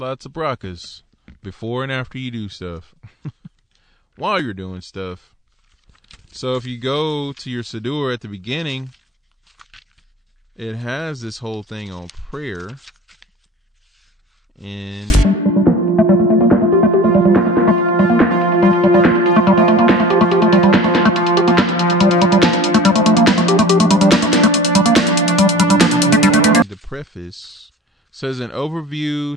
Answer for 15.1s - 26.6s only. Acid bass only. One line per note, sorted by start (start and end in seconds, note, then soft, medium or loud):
15.24 15.33 G3 medium
15.46 15.49 G3 medium
15.56 15.62 G3 medium
15.67 15.72 F3 medium
15.98 16.02 A3 loud
16.09 16.15 G3 loud
16.19 16.25 A3 medium
16.30 16.39 A3 medium
16.41 16.49 A#3 medium
16.51 16.57 G3 medium
16.62 16.65 A3 medium
16.72 16.81 G4 medium
16.83 16.86 A3 loud
16.93 17.02 G4 medium
17.04 17.10 A3 medium
17.15 17.20 G3 medium
17.25 17.34 G3 medium
17.36 17.39 G3 loud
17.46 17.50 A3 medium
17.67 17.71 A3 loud
17.99 18.05 G3 medium
18.10 18.18 A#3 medium
18.20 18.24 A3 loud
18.62 18.71 G3 medium
18.84 18.87 G3 medium
18.94 19.00 G3 medium
19.05 19.10 F3 medium
19.36 19.40 A3 loud
19.47 19.53 G3 medium
19.57 19.63 A3 medium
19.68 19.77 A3 medium
19.79 19.87 A#3 medium
19.89 19.95 G3 medium
20.00 20.03 A3 medium
20.10 20.19 G4 medium
20.21 20.24 A3 loud
20.31 20.40 G4 medium
20.42 20.48 A3 medium
20.53 20.58 G3 medium
20.63 20.72 G3 medium
20.74 20.77 G3 loud
20.84 20.88 A3 medium
21.05 21.09 A3 loud
21.37 21.40 G4 medium
21.48 21.51 A#3 medium
21.58 21.62 G3 loud
22.00 22.09 G3 medium
22.22 22.25 G3 medium
22.32 22.38 G3 medium
22.43 22.48 F3 medium
22.74 22.78 A3 loud
22.85 22.91 G3 loud
22.95 23.01 A3 medium
23.06 23.15 A3 medium
23.17 23.25 A#3 medium
23.27 23.33 G3 medium
23.38 23.41 A3 medium
23.48 23.57 G4 medium
23.59 23.62 A3 loud
23.69 23.78 G4 medium
23.80 23.86 A3 medium
23.91 23.96 G3 medium
24.01 24.10 G3 medium
24.12 24.15 G3 loud
24.22 24.26 A3 medium
24.43 24.47 A3 loud
24.75 24.81 G3 medium
24.86 24.94 A#3 medium
24.96 25.00 A3 loud
25.38 25.47 G3 medium
25.60 25.63 G3 medium
25.70 25.76 G3 medium
25.81 25.86 F3 medium
26.12 26.16 A3 loud
26.23 26.29 G3 medium
26.34 26.39 A3 medium
26.44 26.53 A3 medium
26.55 26.62 A#3 medium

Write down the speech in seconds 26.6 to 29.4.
the preface says an overview